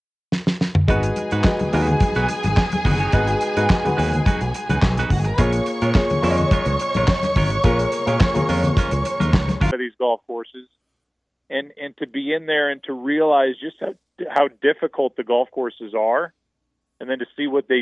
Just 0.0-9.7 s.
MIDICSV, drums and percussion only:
0, 0, Header, 1, 2, 480
1, 0, Start_track
1, 0, Tempo, 563010
1, 757, Time_signature, 4, 2, 24, 8
1, 8282, End_track
2, 0, Start_track
2, 0, Title_t, "Drums"
2, 275, Note_on_c, 9, 38, 65
2, 360, Note_off_c, 9, 38, 0
2, 400, Note_on_c, 9, 38, 72
2, 485, Note_off_c, 9, 38, 0
2, 520, Note_on_c, 9, 38, 73
2, 605, Note_off_c, 9, 38, 0
2, 640, Note_on_c, 9, 45, 91
2, 725, Note_off_c, 9, 45, 0
2, 754, Note_on_c, 9, 36, 98
2, 754, Note_on_c, 9, 42, 75
2, 839, Note_off_c, 9, 36, 0
2, 840, Note_off_c, 9, 42, 0
2, 879, Note_on_c, 9, 42, 53
2, 964, Note_off_c, 9, 42, 0
2, 991, Note_on_c, 9, 42, 60
2, 995, Note_on_c, 9, 62, 32
2, 1076, Note_off_c, 9, 42, 0
2, 1080, Note_off_c, 9, 62, 0
2, 1118, Note_on_c, 9, 42, 47
2, 1204, Note_off_c, 9, 42, 0
2, 1227, Note_on_c, 9, 39, 80
2, 1230, Note_on_c, 9, 38, 110
2, 1231, Note_on_c, 9, 36, 118
2, 1240, Note_on_c, 9, 62, 29
2, 1312, Note_off_c, 9, 39, 0
2, 1315, Note_off_c, 9, 38, 0
2, 1317, Note_off_c, 9, 36, 0
2, 1326, Note_off_c, 9, 62, 0
2, 1358, Note_on_c, 9, 42, 42
2, 1372, Note_on_c, 9, 63, 60
2, 1372, Note_on_c, 9, 64, 52
2, 1444, Note_off_c, 9, 42, 0
2, 1457, Note_off_c, 9, 63, 0
2, 1457, Note_off_c, 9, 64, 0
2, 1472, Note_on_c, 9, 46, 59
2, 1482, Note_on_c, 9, 62, 32
2, 1558, Note_off_c, 9, 46, 0
2, 1567, Note_off_c, 9, 62, 0
2, 1596, Note_on_c, 9, 42, 39
2, 1605, Note_on_c, 9, 64, 63
2, 1681, Note_off_c, 9, 42, 0
2, 1690, Note_off_c, 9, 64, 0
2, 1707, Note_on_c, 9, 42, 74
2, 1710, Note_on_c, 9, 36, 96
2, 1714, Note_on_c, 9, 62, 31
2, 1714, Note_on_c, 9, 63, 68
2, 1793, Note_off_c, 9, 42, 0
2, 1795, Note_off_c, 9, 36, 0
2, 1799, Note_off_c, 9, 62, 0
2, 1799, Note_off_c, 9, 63, 0
2, 1833, Note_on_c, 9, 42, 39
2, 1918, Note_off_c, 9, 42, 0
2, 1949, Note_on_c, 9, 42, 63
2, 1957, Note_on_c, 9, 62, 37
2, 2034, Note_off_c, 9, 42, 0
2, 2042, Note_off_c, 9, 62, 0
2, 2076, Note_on_c, 9, 42, 49
2, 2093, Note_on_c, 9, 63, 74
2, 2161, Note_off_c, 9, 42, 0
2, 2179, Note_off_c, 9, 63, 0
2, 2191, Note_on_c, 9, 36, 106
2, 2192, Note_on_c, 9, 39, 82
2, 2195, Note_on_c, 9, 38, 98
2, 2201, Note_on_c, 9, 62, 32
2, 2277, Note_off_c, 9, 36, 0
2, 2277, Note_off_c, 9, 39, 0
2, 2280, Note_off_c, 9, 38, 0
2, 2287, Note_off_c, 9, 62, 0
2, 2315, Note_on_c, 9, 42, 46
2, 2327, Note_on_c, 9, 63, 76
2, 2400, Note_off_c, 9, 42, 0
2, 2412, Note_off_c, 9, 63, 0
2, 2429, Note_on_c, 9, 46, 56
2, 2430, Note_on_c, 9, 36, 87
2, 2438, Note_on_c, 9, 62, 35
2, 2438, Note_on_c, 9, 64, 79
2, 2514, Note_off_c, 9, 46, 0
2, 2515, Note_off_c, 9, 36, 0
2, 2523, Note_off_c, 9, 62, 0
2, 2523, Note_off_c, 9, 64, 0
2, 2552, Note_on_c, 9, 42, 45
2, 2637, Note_off_c, 9, 42, 0
2, 2663, Note_on_c, 9, 42, 83
2, 2670, Note_on_c, 9, 36, 96
2, 2680, Note_on_c, 9, 62, 35
2, 2748, Note_off_c, 9, 42, 0
2, 2756, Note_off_c, 9, 36, 0
2, 2765, Note_off_c, 9, 62, 0
2, 2790, Note_on_c, 9, 42, 47
2, 2875, Note_off_c, 9, 42, 0
2, 2904, Note_on_c, 9, 42, 59
2, 2989, Note_off_c, 9, 42, 0
2, 3039, Note_on_c, 9, 42, 43
2, 3125, Note_off_c, 9, 42, 0
2, 3150, Note_on_c, 9, 39, 83
2, 3153, Note_on_c, 9, 36, 111
2, 3153, Note_on_c, 9, 38, 104
2, 3164, Note_on_c, 9, 62, 28
2, 3235, Note_off_c, 9, 39, 0
2, 3238, Note_off_c, 9, 36, 0
2, 3238, Note_off_c, 9, 38, 0
2, 3249, Note_off_c, 9, 62, 0
2, 3285, Note_on_c, 9, 42, 43
2, 3293, Note_on_c, 9, 63, 56
2, 3293, Note_on_c, 9, 64, 57
2, 3370, Note_off_c, 9, 42, 0
2, 3379, Note_off_c, 9, 63, 0
2, 3379, Note_off_c, 9, 64, 0
2, 3401, Note_on_c, 9, 62, 34
2, 3402, Note_on_c, 9, 46, 69
2, 3487, Note_off_c, 9, 46, 0
2, 3487, Note_off_c, 9, 62, 0
2, 3524, Note_on_c, 9, 42, 40
2, 3524, Note_on_c, 9, 64, 63
2, 3609, Note_off_c, 9, 42, 0
2, 3610, Note_off_c, 9, 64, 0
2, 3632, Note_on_c, 9, 36, 99
2, 3633, Note_on_c, 9, 42, 83
2, 3635, Note_on_c, 9, 62, 31
2, 3635, Note_on_c, 9, 63, 63
2, 3717, Note_off_c, 9, 36, 0
2, 3718, Note_off_c, 9, 42, 0
2, 3721, Note_off_c, 9, 62, 0
2, 3721, Note_off_c, 9, 63, 0
2, 3756, Note_on_c, 9, 42, 43
2, 3841, Note_off_c, 9, 42, 0
2, 3872, Note_on_c, 9, 42, 64
2, 3957, Note_off_c, 9, 42, 0
2, 4002, Note_on_c, 9, 42, 48
2, 4010, Note_on_c, 9, 63, 69
2, 4087, Note_off_c, 9, 42, 0
2, 4096, Note_off_c, 9, 63, 0
2, 4111, Note_on_c, 9, 36, 99
2, 4111, Note_on_c, 9, 39, 75
2, 4114, Note_on_c, 9, 38, 102
2, 4120, Note_on_c, 9, 62, 32
2, 4196, Note_off_c, 9, 36, 0
2, 4196, Note_off_c, 9, 39, 0
2, 4199, Note_off_c, 9, 38, 0
2, 4205, Note_off_c, 9, 62, 0
2, 4240, Note_on_c, 9, 42, 46
2, 4244, Note_on_c, 9, 63, 73
2, 4245, Note_on_c, 9, 38, 32
2, 4325, Note_off_c, 9, 42, 0
2, 4330, Note_off_c, 9, 38, 0
2, 4330, Note_off_c, 9, 63, 0
2, 4351, Note_on_c, 9, 36, 78
2, 4352, Note_on_c, 9, 46, 56
2, 4360, Note_on_c, 9, 64, 72
2, 4436, Note_off_c, 9, 36, 0
2, 4437, Note_off_c, 9, 46, 0
2, 4446, Note_off_c, 9, 64, 0
2, 4476, Note_on_c, 9, 42, 46
2, 4562, Note_off_c, 9, 42, 0
2, 4586, Note_on_c, 9, 42, 82
2, 4591, Note_on_c, 9, 36, 93
2, 4672, Note_off_c, 9, 42, 0
2, 4676, Note_off_c, 9, 36, 0
2, 4711, Note_on_c, 9, 42, 54
2, 4796, Note_off_c, 9, 42, 0
2, 4826, Note_on_c, 9, 42, 53
2, 4912, Note_off_c, 9, 42, 0
2, 4959, Note_on_c, 9, 42, 43
2, 5044, Note_off_c, 9, 42, 0
2, 5069, Note_on_c, 9, 39, 82
2, 5072, Note_on_c, 9, 38, 102
2, 5073, Note_on_c, 9, 36, 120
2, 5081, Note_on_c, 9, 62, 27
2, 5155, Note_off_c, 9, 39, 0
2, 5157, Note_off_c, 9, 38, 0
2, 5159, Note_off_c, 9, 36, 0
2, 5166, Note_off_c, 9, 62, 0
2, 5200, Note_on_c, 9, 42, 41
2, 5209, Note_on_c, 9, 63, 57
2, 5209, Note_on_c, 9, 64, 60
2, 5285, Note_off_c, 9, 42, 0
2, 5295, Note_off_c, 9, 63, 0
2, 5295, Note_off_c, 9, 64, 0
2, 5315, Note_on_c, 9, 46, 64
2, 5400, Note_off_c, 9, 46, 0
2, 5438, Note_on_c, 9, 42, 43
2, 5450, Note_on_c, 9, 64, 64
2, 5523, Note_off_c, 9, 42, 0
2, 5536, Note_off_c, 9, 64, 0
2, 5551, Note_on_c, 9, 42, 73
2, 5552, Note_on_c, 9, 62, 28
2, 5552, Note_on_c, 9, 63, 63
2, 5553, Note_on_c, 9, 36, 99
2, 5637, Note_off_c, 9, 42, 0
2, 5638, Note_off_c, 9, 36, 0
2, 5638, Note_off_c, 9, 62, 0
2, 5638, Note_off_c, 9, 63, 0
2, 5674, Note_on_c, 9, 42, 44
2, 5759, Note_off_c, 9, 42, 0
2, 5794, Note_on_c, 9, 42, 62
2, 5879, Note_off_c, 9, 42, 0
2, 5921, Note_on_c, 9, 42, 44
2, 5925, Note_on_c, 9, 63, 71
2, 6006, Note_off_c, 9, 42, 0
2, 6011, Note_off_c, 9, 63, 0
2, 6034, Note_on_c, 9, 36, 101
2, 6034, Note_on_c, 9, 39, 83
2, 6037, Note_on_c, 9, 38, 102
2, 6037, Note_on_c, 9, 62, 33
2, 6119, Note_off_c, 9, 39, 0
2, 6120, Note_off_c, 9, 36, 0
2, 6122, Note_off_c, 9, 38, 0
2, 6122, Note_off_c, 9, 62, 0
2, 6161, Note_on_c, 9, 63, 73
2, 6162, Note_on_c, 9, 42, 45
2, 6168, Note_on_c, 9, 38, 31
2, 6247, Note_off_c, 9, 63, 0
2, 6248, Note_off_c, 9, 42, 0
2, 6253, Note_off_c, 9, 38, 0
2, 6272, Note_on_c, 9, 46, 55
2, 6274, Note_on_c, 9, 36, 86
2, 6276, Note_on_c, 9, 62, 38
2, 6276, Note_on_c, 9, 64, 77
2, 6358, Note_off_c, 9, 46, 0
2, 6359, Note_off_c, 9, 36, 0
2, 6361, Note_off_c, 9, 62, 0
2, 6361, Note_off_c, 9, 64, 0
2, 6395, Note_on_c, 9, 42, 49
2, 6480, Note_off_c, 9, 42, 0
2, 6511, Note_on_c, 9, 42, 79
2, 6516, Note_on_c, 9, 36, 100
2, 6596, Note_off_c, 9, 42, 0
2, 6601, Note_off_c, 9, 36, 0
2, 6643, Note_on_c, 9, 42, 50
2, 6728, Note_off_c, 9, 42, 0
2, 6753, Note_on_c, 9, 42, 59
2, 6838, Note_off_c, 9, 42, 0
2, 6883, Note_on_c, 9, 42, 45
2, 6968, Note_off_c, 9, 42, 0
2, 6997, Note_on_c, 9, 36, 127
2, 6997, Note_on_c, 9, 39, 83
2, 7000, Note_on_c, 9, 38, 107
2, 7004, Note_on_c, 9, 62, 30
2, 7082, Note_off_c, 9, 36, 0
2, 7082, Note_off_c, 9, 39, 0
2, 7085, Note_off_c, 9, 38, 0
2, 7090, Note_off_c, 9, 62, 0
2, 7122, Note_on_c, 9, 42, 47
2, 7129, Note_on_c, 9, 63, 54
2, 7129, Note_on_c, 9, 64, 67
2, 7207, Note_off_c, 9, 42, 0
2, 7215, Note_off_c, 9, 63, 0
2, 7215, Note_off_c, 9, 64, 0
2, 7237, Note_on_c, 9, 46, 67
2, 7244, Note_on_c, 9, 62, 38
2, 7322, Note_off_c, 9, 46, 0
2, 7329, Note_off_c, 9, 62, 0
2, 7361, Note_on_c, 9, 64, 70
2, 7368, Note_on_c, 9, 42, 44
2, 7447, Note_off_c, 9, 64, 0
2, 7454, Note_off_c, 9, 42, 0
2, 7470, Note_on_c, 9, 62, 33
2, 7470, Note_on_c, 9, 63, 59
2, 7476, Note_on_c, 9, 36, 93
2, 7478, Note_on_c, 9, 42, 84
2, 7555, Note_off_c, 9, 62, 0
2, 7555, Note_off_c, 9, 63, 0
2, 7561, Note_off_c, 9, 36, 0
2, 7563, Note_off_c, 9, 42, 0
2, 7599, Note_on_c, 9, 42, 48
2, 7684, Note_off_c, 9, 42, 0
2, 7709, Note_on_c, 9, 62, 36
2, 7717, Note_on_c, 9, 42, 65
2, 7794, Note_off_c, 9, 62, 0
2, 7802, Note_off_c, 9, 42, 0
2, 7844, Note_on_c, 9, 63, 73
2, 7852, Note_on_c, 9, 42, 46
2, 7929, Note_off_c, 9, 63, 0
2, 7937, Note_off_c, 9, 42, 0
2, 7958, Note_on_c, 9, 36, 105
2, 7962, Note_on_c, 9, 39, 83
2, 7965, Note_on_c, 9, 38, 105
2, 8043, Note_off_c, 9, 36, 0
2, 8047, Note_off_c, 9, 39, 0
2, 8050, Note_off_c, 9, 38, 0
2, 8082, Note_on_c, 9, 63, 80
2, 8090, Note_on_c, 9, 42, 45
2, 8095, Note_on_c, 9, 38, 33
2, 8168, Note_off_c, 9, 63, 0
2, 8175, Note_off_c, 9, 42, 0
2, 8181, Note_off_c, 9, 38, 0
2, 8195, Note_on_c, 9, 62, 34
2, 8195, Note_on_c, 9, 64, 76
2, 8196, Note_on_c, 9, 36, 87
2, 8200, Note_on_c, 9, 46, 59
2, 8280, Note_off_c, 9, 62, 0
2, 8280, Note_off_c, 9, 64, 0
2, 8281, Note_off_c, 9, 36, 0
2, 8282, Note_off_c, 9, 46, 0
2, 8282, End_track
0, 0, End_of_file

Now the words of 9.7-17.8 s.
of these golf courses and and to be in there and to realize just how how difficult the golf courses are and then to see what they